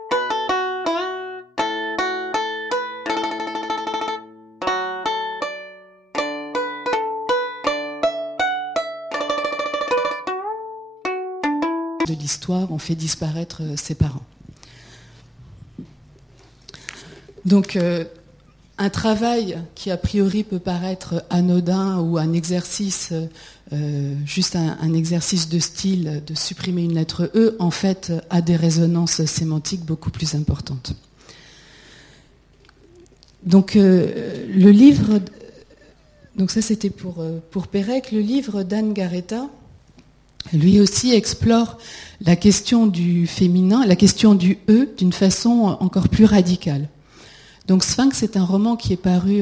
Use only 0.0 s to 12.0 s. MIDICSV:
0, 0, Header, 1, 2, 480
1, 0, Start_track
1, 0, Tempo, 738007
1, 87, Time_signature, 2, 2, 24, 8
1, 2008, Tempo, 776197
1, 3448, Tempo, 744417
1, 5848, Tempo, 765306
1, 7674, End_track
2, 0, Start_track
2, 0, Title_t, "Pipa"
2, 0, Program_c, 0, 105
2, 0, Note_on_c, 0, 69, 69
2, 67, Note_off_c, 0, 69, 0
2, 71, Note_on_c, 0, 47, 47
2, 75, Note_on_c, 0, 71, 85
2, 191, Note_off_c, 0, 71, 0
2, 197, Note_on_c, 0, 69, 71
2, 312, Note_off_c, 0, 69, 0
2, 320, Note_on_c, 0, 66, 72
2, 545, Note_off_c, 0, 66, 0
2, 561, Note_on_c, 0, 66, 71
2, 897, Note_off_c, 0, 66, 0
2, 1024, Note_off_c, 0, 47, 0
2, 1026, Note_on_c, 0, 45, 56
2, 1036, Note_on_c, 0, 69, 90
2, 1262, Note_off_c, 0, 69, 0
2, 1291, Note_on_c, 0, 66, 74
2, 1511, Note_off_c, 0, 66, 0
2, 1523, Note_on_c, 0, 69, 83
2, 1748, Note_off_c, 0, 69, 0
2, 1765, Note_on_c, 0, 71, 76
2, 1981, Note_off_c, 0, 45, 0
2, 1989, Note_on_c, 0, 45, 53
2, 1991, Note_off_c, 0, 71, 0
2, 2013, Note_on_c, 0, 69, 70
2, 2049, Note_off_c, 0, 69, 0
2, 2056, Note_on_c, 0, 69, 52
2, 2092, Note_off_c, 0, 69, 0
2, 2099, Note_on_c, 0, 69, 55
2, 2139, Note_off_c, 0, 69, 0
2, 2147, Note_on_c, 0, 69, 46
2, 2188, Note_off_c, 0, 69, 0
2, 2199, Note_on_c, 0, 69, 47
2, 2238, Note_off_c, 0, 69, 0
2, 2245, Note_on_c, 0, 69, 42
2, 2284, Note_off_c, 0, 69, 0
2, 2294, Note_on_c, 0, 69, 47
2, 2331, Note_off_c, 0, 69, 0
2, 2343, Note_on_c, 0, 69, 39
2, 2378, Note_off_c, 0, 69, 0
2, 2386, Note_on_c, 0, 69, 45
2, 2424, Note_off_c, 0, 69, 0
2, 2433, Note_on_c, 0, 69, 39
2, 2471, Note_off_c, 0, 69, 0
2, 2491, Note_on_c, 0, 69, 45
2, 2524, Note_off_c, 0, 69, 0
2, 2533, Note_on_c, 0, 69, 41
2, 2569, Note_off_c, 0, 69, 0
2, 2580, Note_on_c, 0, 69, 49
2, 2613, Note_off_c, 0, 69, 0
2, 2621, Note_on_c, 0, 69, 42
2, 2660, Note_off_c, 0, 69, 0
2, 2954, Note_on_c, 0, 54, 49
2, 2988, Note_on_c, 0, 66, 67
2, 3203, Note_off_c, 0, 66, 0
2, 3225, Note_on_c, 0, 69, 61
2, 3439, Note_off_c, 0, 45, 0
2, 3440, Note_off_c, 0, 69, 0
2, 3450, Note_on_c, 0, 74, 64
2, 3913, Note_off_c, 0, 74, 0
2, 3920, Note_on_c, 0, 50, 50
2, 3942, Note_on_c, 0, 74, 82
2, 4165, Note_off_c, 0, 74, 0
2, 4178, Note_on_c, 0, 71, 73
2, 4363, Note_off_c, 0, 71, 0
2, 4379, Note_on_c, 0, 71, 48
2, 4415, Note_off_c, 0, 54, 0
2, 4422, Note_off_c, 0, 71, 0
2, 4423, Note_on_c, 0, 69, 70
2, 4646, Note_off_c, 0, 69, 0
2, 4657, Note_on_c, 0, 71, 75
2, 4876, Note_off_c, 0, 50, 0
2, 4881, Note_off_c, 0, 71, 0
2, 4884, Note_on_c, 0, 50, 52
2, 4899, Note_on_c, 0, 74, 87
2, 5119, Note_off_c, 0, 74, 0
2, 5135, Note_on_c, 0, 76, 82
2, 5353, Note_off_c, 0, 76, 0
2, 5369, Note_on_c, 0, 78, 80
2, 5589, Note_off_c, 0, 78, 0
2, 5604, Note_on_c, 0, 76, 75
2, 5825, Note_off_c, 0, 50, 0
2, 5830, Note_off_c, 0, 76, 0
2, 5833, Note_on_c, 0, 50, 46
2, 5850, Note_on_c, 0, 74, 72
2, 5882, Note_off_c, 0, 74, 0
2, 5890, Note_on_c, 0, 74, 50
2, 5935, Note_off_c, 0, 74, 0
2, 5947, Note_on_c, 0, 74, 56
2, 5988, Note_off_c, 0, 74, 0
2, 5998, Note_on_c, 0, 74, 45
2, 6033, Note_off_c, 0, 74, 0
2, 6040, Note_on_c, 0, 74, 51
2, 6081, Note_off_c, 0, 74, 0
2, 6090, Note_on_c, 0, 74, 42
2, 6125, Note_off_c, 0, 74, 0
2, 6132, Note_on_c, 0, 74, 49
2, 6166, Note_off_c, 0, 74, 0
2, 6173, Note_on_c, 0, 74, 44
2, 6215, Note_off_c, 0, 74, 0
2, 6223, Note_on_c, 0, 74, 46
2, 6262, Note_off_c, 0, 74, 0
2, 6269, Note_on_c, 0, 74, 40
2, 6303, Note_off_c, 0, 74, 0
2, 6311, Note_on_c, 0, 74, 44
2, 6331, Note_on_c, 0, 71, 72
2, 6357, Note_off_c, 0, 74, 0
2, 6372, Note_on_c, 0, 74, 46
2, 6412, Note_off_c, 0, 74, 0
2, 6418, Note_on_c, 0, 74, 50
2, 6451, Note_off_c, 0, 74, 0
2, 6458, Note_on_c, 0, 74, 46
2, 6502, Note_off_c, 0, 74, 0
2, 6554, Note_off_c, 0, 71, 0
2, 6559, Note_on_c, 0, 66, 66
2, 6703, Note_off_c, 0, 66, 0
2, 6703, Note_on_c, 0, 69, 66
2, 7021, Note_off_c, 0, 69, 0
2, 7047, Note_on_c, 0, 66, 64
2, 7272, Note_off_c, 0, 66, 0
2, 7284, Note_off_c, 0, 50, 0
2, 7288, Note_on_c, 0, 62, 67
2, 7401, Note_off_c, 0, 62, 0
2, 7407, Note_on_c, 0, 64, 60
2, 7630, Note_off_c, 0, 64, 0
2, 7644, Note_on_c, 0, 64, 72
2, 7674, Note_off_c, 0, 64, 0
2, 7674, End_track
0, 0, End_of_file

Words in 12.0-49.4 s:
de l'histoire, ont fait disparaître euh, ses parents. Donc, un travail qui a priori peut paraître anodin ou un exercice, juste un, exercice de style de supprimer une lettre E, en fait, a des résonances sémantiques beaucoup plus importantes. Donc, le livre donc ça, c'était pour, euh, pour Pérec. Le livre d'Anne Garetta, lui aussi, explore la question du féminin, la question du E, d'une façon encore plus radicale. Donc Sphinx, c'est un roman qui est paru